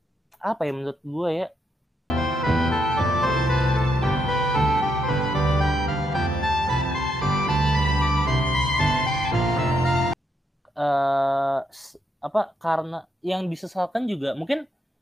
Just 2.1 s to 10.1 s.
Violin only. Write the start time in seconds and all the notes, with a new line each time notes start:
Already playing: G5
2.46 G5
2.99 A5
4.02 G5
5.10 B5
6.14 A5
7.20 B5
8.26 C6
9.25 A5
9.31 A#5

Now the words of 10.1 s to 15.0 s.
uh, apa karena yang disesalkan juga mungkin